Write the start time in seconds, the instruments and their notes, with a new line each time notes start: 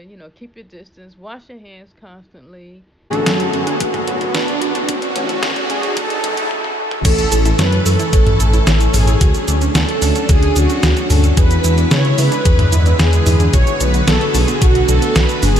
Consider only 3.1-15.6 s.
Already playing: detuned saw bass A1, analog synth pad D3 F#3 B3 F#4, analog polysynth A4, riser
3.13 synth arpeggio sound D4, closed hi-hat
3.26 detuned saw bass F#2, synth arpeggio sound B4, snare, closed hi-hat
3.40 closed hi-hat
3.53 detuned saw bass F#2, synth arpeggio sound F#4, analog polysynth G#4, closed hi-hat
3.67 synth arpeggio sound D4, closed hi-hat
3.80 detuned saw bass A1, analog polysynth F#4, synth arpeggio sound B4, kick, closed hi-hat
3.94 closed hi-hat, mid tom
4.07 detuned saw bass A1, synth arpeggio sound F#4, closed hi-hat
4.21 synth arpeggio sound D4, closed hi-hat
4.34 detuned saw bass A1, analog polysynth D4, synth arpeggio sound B4, snare, closed hi-hat
4.48 closed hi-hat
4.62 detuned saw bass A1, synth arpeggio sound F#4, closed hi-hat
4.75 synth arpeggio sound D4, closed hi-hat
4.88 detuned saw bass A1, analog synth pad C#3 F#3 A3 F#4, analog polysynth F#4, synth arpeggio sound F#4, kick, closed hi-hat
5.02 closed hi-hat
5.16 detuned saw bass A1, synth arpeggio sound C#4, closed hi-hat
5.29 synth arpeggio sound A3, closed hi-hat
5.43 detuned saw bass A1, synth arpeggio sound F#4, snare, closed hi-hat
5.56 closed hi-hat
5.70 detuned saw bass A1, synth arpeggio sound C#4, analog polysynth G#4, closed hi-hat
5.83 synth arpeggio sound A3, closed hi-hat
5.97 detuned saw bass A1, synth arpeggio sound F#4, analog polysynth A4, kick, closed hi-hat
6.10 closed hi-hat
6.24 detuned saw bass A1, synth arpeggio sound C#4, closed hi-hat
6.37 synth arpeggio sound A3, closed hi-hat
6.51 high tom
6.64 high tom
6.91 mid tom
7.05 detuned saw bass A1, analog synth pad E3 A3 C#4 E4, string machine A4, analog polysynth A4, synth arpeggio sound C#5, kick, closed hi-hat, crash, cabasa
7.18 closed hi-hat, cabasa
7.32 detuned saw bass A1, synth arpeggio sound A4, closed hi-hat, cabasa
7.45 synth arpeggio sound E4, closed hi-hat, cabasa
7.59 detuned saw bass F#2, string machine B4, analog polysynth B4, synth arpeggio sound C#5, snare, closed hi-hat, cabasa
7.72 closed hi-hat
7.86 detuned saw bass F#2, analog polysynth A4, string machine A4, synth arpeggio sound A4, open hi-hat, cabasa
8.00 synth arpeggio sound E4, closed hi-hat, cabasa
8.13 detuned saw bass A1, synth arpeggio sound C#5, kick, closed hi-hat, cabasa
8.27 closed hi-hat, mid tom
8.40 detuned saw bass A1, synth arpeggio sound A4, closed hi-hat, cabasa
8.54 synth arpeggio sound E4, closed hi-hat, cabasa
8.67 detuned saw bass A1, synth arpeggio sound C#5, snare, closed hi-hat, cabasa
8.80 closed hi-hat, cabasa
8.94 detuned saw bass A1, string machine G#4, analog polysynth G#4, synth arpeggio sound A4, open hi-hat, mid tom, cabasa
9.07 synth arpeggio sound E4, closed hi-hat, cabasa
9.21 detuned saw bass D2, analog synth pad F#3 D4, synth arpeggio sound F#4, kick, closed hi-hat, cabasa
9.35 closed hi-hat, cabasa
9.48 detuned saw bass D2, synth arpeggio sound D4, closed hi-hat, cabasa
9.62 synth arpeggio sound C#4, closed hi-hat, cabasa
9.75 detuned saw bass D2, synth arpeggio sound F#4, analog polysynth A4, string machine A4, snare, closed hi-hat, cabasa
9.89 closed hi-hat
10.02 detuned saw bass D2, synth arpeggio sound D4, open hi-hat, cabasa
10.16 synth arpeggio sound C#4, closed hi-hat, cabasa
10.29 detuned saw bass D2, synth arpeggio sound F#4, analog polysynth G#4, string machine G#4, kick, closed hi-hat, cabasa
10.43 closed hi-hat
10.56 detuned saw bass D2, synth arpeggio sound D4, analog polysynth F#4, string machine F#4, closed hi-hat, cabasa
10.70 synth arpeggio sound C#4, closed hi-hat, cabasa
10.83 detuned saw bass D2, synth arpeggio sound F#4, snare, closed hi-hat, cabasa
10.97 closed hi-hat, cabasa
11.10 detuned saw bass D2, synth arpeggio sound D4, analog polysynth A4, string machine A4, open hi-hat, mid tom, cabasa
11.24 synth arpeggio sound C#4, closed hi-hat, cabasa
11.37 detuned saw bass E2, analog synth pad D3 G#3 B3 E4, synth arpeggio sound G#4, analog polysynth B4, string machine B4, kick, closed hi-hat, cabasa
11.51 closed hi-hat, cabasa
11.64 detuned saw bass E2, synth arpeggio sound E4, closed hi-hat, cabasa
11.78 synth arpeggio sound D4, closed hi-hat, cabasa
11.91 detuned saw bass C#3, synth arpeggio sound G#4, analog polysynth C#5, string machine C#5, snare, closed hi-hat, cabasa
12.05 closed hi-hat
12.18 detuned saw bass C#3, synth arpeggio sound E4, analog polysynth B4, string machine B4, open hi-hat, cabasa
12.32 synth arpeggio sound D4, closed hi-hat, cabasa
12.45 detuned saw bass E2, synth arpeggio sound G#4, kick, closed hi-hat, cabasa
12.59 closed hi-hat, mid tom
12.72 detuned saw bass E2, synth arpeggio sound E4, closed hi-hat, cabasa
12.86 synth arpeggio sound D4, closed hi-hat, cabasa
12.99 detuned saw bass E2, synth arpeggio sound G#4, analog polysynth G#4, string machine G#4, snare, closed hi-hat, cabasa
13.13 closed hi-hat, cabasa
13.26 detuned saw bass E2, synth arpeggio sound E4, open hi-hat, mid tom, cabasa
13.40 synth arpeggio sound D4, closed hi-hat, cabasa
13.53 detuned saw bass B1, analog synth pad D3 A3 F#4, synth arpeggio sound F#4, analog polysynth C#5, string machine C#5, kick, closed hi-hat, cabasa
13.67 closed hi-hat, cabasa
13.80 detuned saw bass B1, synth arpeggio sound D4, analog polysynth B4, string machine B4, closed hi-hat, cabasa
13.94 synth arpeggio sound B3, closed hi-hat, cabasa
14.07 detuned saw bass B1, synth arpeggio sound F#4, analog polysynth A4, string machine A4, snare, closed hi-hat, cabasa
14.21 closed hi-hat
14.35 detuned saw bass B1, synth arpeggio sound D4, analog polysynth G#4, string machine G#4, open hi-hat, cabasa
14.48 synth arpeggio sound B3, closed hi-hat, cabasa
14.62 detuned saw bass B1, synth arpeggio sound F#4, analog polysynth F#4, string machine F#4, kick, closed hi-hat, cabasa
14.75 closed hi-hat
14.89 detuned saw bass B1, synth arpeggio sound D4, analog polysynth A4, string machine A4, closed hi-hat, cabasa
15.02 synth arpeggio sound B3, closed hi-hat, cabasa
15.16 detuned saw bass B1, synth arpeggio sound F#4, analog polysynth B4, string machine B4, snare, closed hi-hat, cabasa
15.29 closed hi-hat, cabasa
15.43 detuned saw bass F#1, synth arpeggio sound D4, analog polysynth G#4, string machine G#4, open hi-hat, mid tom, cabasa